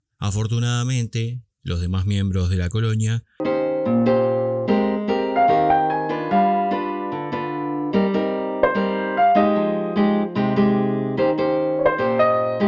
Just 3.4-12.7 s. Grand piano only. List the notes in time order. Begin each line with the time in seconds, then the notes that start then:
Already playing: D#5
5.36 F5
5.70 G5
5.90 G#5
6.31 F5
8.63 C5
9.17 F5
9.36 D#5
11.79 C#5
11.86 C5
12.19 D#5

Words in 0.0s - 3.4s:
Afortunadamente, los demás miembros de la colonia